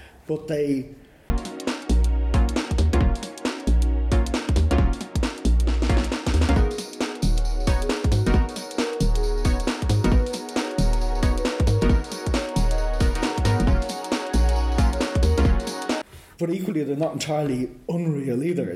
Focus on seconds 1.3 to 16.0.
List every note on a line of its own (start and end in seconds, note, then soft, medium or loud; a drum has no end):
1.30 6.52 C#4 medium
1.30 6.52 D#4 medium
1.30 6.52 F#4 medium
1.30 6.52 A#4 medium
1.38 open hi-hat medium
1.45 snare soft
1.45 open hi-hat loud
1.60 closed hi-hat medium
1.67 snare loud
1.82 closed hi-hat soft
1.89 2.53 A#1 medium
1.89 open hi-hat loud
2.04 closed hi-hat medium
2.34 2.44 F#3 loud
2.34 2.44 A#3 medium
2.34 2.44 C#4 medium
2.34 2.44 F4 loud
2.34 kick loud
2.34 open hi-hat loud
2.49 closed hi-hat medium
2.56 snare loud
2.71 kick medium
2.71 closed hi-hat medium
2.78 2.89 D#2 medium
2.78 snare medium
2.78 open hi-hat loud
2.93 2.99 C#2 loud
2.93 2.98 F#3 loud
2.93 2.98 A#3 medium
2.93 2.98 C#4 medium
2.93 2.98 F4 loud
2.93 closed hi-hat medium
3.01 3.11 D#1 loud
3.01 3.11 F#3 loud
3.01 3.11 A#3 medium
3.01 3.11 C#4 medium
3.01 3.11 F4 loud
3.01 kick loud
3.15 open hi-hat medium
3.23 snare soft
3.23 open hi-hat loud
3.38 closed hi-hat medium
3.45 snare loud
3.60 closed hi-hat soft
3.67 4.31 A#1 medium
3.67 open hi-hat loud
3.82 closed hi-hat medium
4.12 4.22 F#3 loud
4.12 4.22 A#3 medium
4.12 4.22 C#4 medium
4.12 4.22 F4 loud
4.12 kick loud
4.12 open hi-hat loud
4.26 closed hi-hat medium
4.34 snare loud
4.49 kick loud
4.49 closed hi-hat medium
4.56 4.67 D#2 medium
4.56 snare medium
4.56 open hi-hat loud
4.71 4.76 C#2 loud
4.71 4.76 F#3 loud
4.71 4.76 A#3 medium
4.71 4.76 C#4 medium
4.71 4.76 F4 loud
4.71 closed hi-hat medium
4.78 4.89 D#1 loud
4.78 4.89 F#3 loud
4.78 4.89 A#3 medium
4.78 4.89 C#4 medium
4.78 4.89 F4 loud
4.78 kick loud
4.93 open hi-hat medium
5.01 snare soft
5.01 open hi-hat loud
5.15 kick medium
5.15 closed hi-hat medium
5.23 snare loud
5.38 closed hi-hat soft
5.45 6.09 A#1 medium
5.45 open hi-hat loud
5.60 closed hi-hat medium
5.67 snare medium
5.82 snare medium
5.89 6.00 F#3 medium
5.89 6.00 A#3 medium
5.89 6.00 C#4 medium
5.89 6.00 F4 loud
5.89 kick loud
5.89 open hi-hat loud
5.97 snare medium
6.04 closed hi-hat medium
6.12 snare loud
6.27 kick medium
6.27 snare loud
6.27 closed hi-hat medium
6.34 6.45 D#2 medium
6.34 open hi-hat loud
6.41 snare loud
6.49 6.54 C#2 loud
6.49 6.54 F#3 medium
6.49 6.54 A#3 medium
6.49 6.54 C#4 medium
6.49 6.54 F4 loud
6.49 closed hi-hat medium
6.56 6.67 G#1 loud
6.56 6.67 B3 medium
6.56 13.63 B3 medium
6.56 6.67 D#4 medium
6.56 16.02 D#4 medium
6.56 6.67 F#4 medium
6.56 16.02 F#4 medium
6.56 16.02 G#4 loud
6.56 6.74 G#4 loud
6.56 6.67 A#4 loud
6.56 16.02 A#4 medium
6.56 kick loud
6.56 tambourine medium
6.71 open hi-hat medium
6.71 tambourine soft
6.78 16.02 F#5 medium
6.78 snare soft
6.78 open hi-hat loud
6.78 tambourine medium
6.90 16.02 C#5 medium
6.90 closed hi-hat medium
6.90 tambourine soft
7.01 snare loud
7.01 tambourine medium
7.15 closed hi-hat soft
7.22 7.86 D#1 medium
7.22 open hi-hat loud
7.22 tambourine medium
7.37 closed hi-hat medium
7.37 tambourine soft
7.45 tambourine medium
7.60 tambourine soft
7.67 7.78 B3 loud
7.67 7.78 D#4 medium
7.67 7.78 F#4 medium
7.67 7.78 C#5 loud
7.67 16.02 A#5 medium
7.67 kick loud
7.67 open hi-hat loud
7.67 tambourine medium
7.82 8.05 G#4 medium
7.82 closed hi-hat medium
7.82 tambourine soft
7.89 snare loud
7.89 tambourine soft
8.04 kick loud
8.04 closed hi-hat medium
8.12 8.23 G#2 medium
8.12 8.34 F#4 medium
8.12 snare medium
8.12 open hi-hat loud
8.12 tambourine medium
8.26 8.32 F#1 loud
8.26 8.32 B3 loud
8.26 8.32 D#4 medium
8.26 8.32 F#4 medium
8.26 8.32 A#4 loud
8.26 closed hi-hat medium
8.26 tambourine soft
8.34 8.45 G#1 loud
8.34 8.44 B3 medium
8.34 8.44 D#4 medium
8.34 8.44 F#4 medium
8.34 8.44 A#4 loud
8.34 kick loud
8.34 tambourine medium
8.49 open hi-hat medium
8.49 tambourine soft
8.56 snare soft
8.56 open hi-hat loud
8.56 tambourine medium
8.71 closed hi-hat medium
8.71 tambourine soft
8.78 9.01 A#4 loud
8.78 snare loud
8.78 tambourine soft
8.93 closed hi-hat soft
9.00 9.64 D#1 medium
9.00 open hi-hat loud
9.00 tambourine loud
9.15 9.38 G#4 medium
9.15 closed hi-hat medium
9.15 tambourine soft
9.23 tambourine medium
9.38 tambourine soft
9.45 9.55 B3 medium
9.45 9.55 D#4 medium
9.45 9.55 F#4 medium
9.45 9.55 C#5 loud
9.45 kick loud
9.45 open hi-hat loud
9.45 tambourine loud
9.60 closed hi-hat medium
9.60 tambourine soft
9.67 snare loud
9.67 tambourine soft
9.82 kick medium
9.82 closed hi-hat medium
9.89 10.00 G#2 medium
9.89 snare medium
9.89 open hi-hat loud
9.89 tambourine loud
10.04 10.10 F#1 loud
10.04 10.09 B3 medium
10.04 10.09 D#4 medium
10.04 10.09 F#4 medium
10.04 10.09 A#4 loud
10.04 closed hi-hat medium
10.04 tambourine soft
10.12 10.23 G#1 loud
10.12 10.22 B3 medium
10.12 10.22 D#4 medium
10.12 10.22 F#4 medium
10.12 10.22 A#4 loud
10.12 10.29 B4 loud
10.12 kick loud
10.12 tambourine medium
10.26 open hi-hat medium
10.26 tambourine soft
10.33 snare soft
10.33 open hi-hat loud
10.33 tambourine loud
10.49 closed hi-hat medium
10.49 tambourine soft
10.56 snare loud
10.56 tambourine medium
10.71 closed hi-hat soft
10.78 11.42 D#1 loud
10.78 open hi-hat loud
10.78 tambourine medium
10.93 closed hi-hat medium
10.93 tambourine soft
11.01 tambourine medium
11.15 tambourine soft
11.23 11.33 B3 loud
11.23 11.33 D#4 medium
11.23 11.33 F#4 medium
11.23 11.33 C#5 loud
11.23 kick loud
11.23 open hi-hat loud
11.23 tambourine medium
11.38 11.60 B4 medium
11.38 closed hi-hat medium
11.38 tambourine soft
11.45 snare loud
11.45 tambourine medium
11.60 kick loud
11.60 closed hi-hat medium
11.67 11.78 G#2 medium
11.67 11.90 A#4 medium
11.67 snare medium
11.67 open hi-hat loud
11.67 tambourine loud
11.81 11.87 F#1 loud
11.81 11.87 B3 medium
11.81 11.87 D#4 medium
11.81 11.87 F#4 medium
11.81 11.87 A#4 loud
11.81 closed hi-hat medium
11.81 tambourine soft
11.89 12.00 G#1 loud
11.89 12.00 B3 medium
11.89 12.00 D#4 medium
11.89 12.00 F#4 medium
11.89 12.00 A#4 loud
11.89 kick loud
11.89 tambourine medium
12.04 open hi-hat medium
12.04 tambourine soft
12.11 snare soft
12.11 open hi-hat loud
12.11 tambourine loud
12.26 kick medium
12.26 closed hi-hat medium
12.26 tambourine soft
12.33 12.57 C#5 loud
12.33 snare loud
12.33 tambourine medium
12.49 closed hi-hat soft
12.56 13.20 D#1 medium
12.56 open hi-hat loud
12.56 tambourine loud
12.71 12.93 D#5 medium
12.71 closed hi-hat medium
12.71 tambourine soft
12.78 tambourine medium
12.93 tambourine soft
13.00 13.12 B3 medium
13.00 13.12 D#4 medium
13.00 13.12 F#4 medium
13.00 13.12 A#4 medium
13.00 kick loud
13.00 open hi-hat loud
13.00 tambourine medium
13.15 13.25 B3 medium
13.15 13.25 D#4 medium
13.15 13.25 F#4 medium
13.15 13.25 A#4 medium
13.15 closed hi-hat medium
13.15 tambourine soft
13.22 snare loud
13.22 tambourine soft
13.38 kick medium
13.38 closed hi-hat medium
13.45 13.56 G#2 medium
13.45 13.61 B3 loud
13.45 13.61 D#4 medium
13.45 13.61 F#4 medium
13.45 13.61 A#4 loud
13.45 snare medium
13.45 open hi-hat loud
13.45 tambourine loud
13.60 13.65 F#1 loud
13.60 closed hi-hat medium
13.60 tambourine soft
13.67 13.78 D#1 loud
13.67 13.78 F#3 medium
13.67 13.78 A#3 medium
13.67 13.78 C#4 medium
13.67 16.02 C#4 medium
13.67 13.78 F4 loud
13.67 13.85 C#5 loud
13.67 kick loud
13.67 tambourine medium
13.82 open hi-hat medium
13.82 tambourine soft
13.89 snare soft
13.89 open hi-hat loud
13.89 tambourine medium
14.04 closed hi-hat medium
14.04 tambourine soft
14.12 snare loud
14.12 tambourine medium
14.27 closed hi-hat soft
14.33 14.97 A#1 medium
14.33 open hi-hat loud
14.33 tambourine loud
14.49 closed hi-hat medium
14.49 tambourine soft
14.56 tambourine medium
14.72 tambourine soft
14.78 14.89 F#3 loud
14.78 14.89 A#3 medium
14.78 14.89 C#4 medium
14.78 14.89 F4 loud
14.78 kick loud
14.78 open hi-hat medium
14.78 tambourine loud
14.93 15.16 C#5 loud
14.93 closed hi-hat medium
14.93 tambourine soft
15.01 snare loud
15.01 tambourine medium
15.15 kick loud
15.15 closed hi-hat medium
15.23 15.34 D#2 medium
15.23 15.45 A#4 medium
15.23 snare medium
15.23 open hi-hat loud
15.23 tambourine medium
15.37 15.43 C#2 loud
15.37 15.43 F#3 medium
15.37 15.43 A#3 medium
15.37 15.43 C#4 medium
15.37 15.43 F4 loud
15.37 closed hi-hat medium
15.37 tambourine soft
15.45 15.56 D#1 loud
15.45 15.55 F#3 medium
15.45 15.55 A#3 medium
15.45 15.55 C#4 medium
15.45 15.55 F4 loud
15.45 kick loud
15.45 tambourine soft
15.59 open hi-hat medium
15.59 tambourine soft
15.67 snare soft
15.67 open hi-hat loud
15.67 tambourine loud
15.81 closed hi-hat medium
15.81 tambourine soft
15.89 16.02 D#5 medium
15.89 snare loud
15.89 tambourine soft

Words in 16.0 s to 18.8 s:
But equally, they're not entirely unreal either.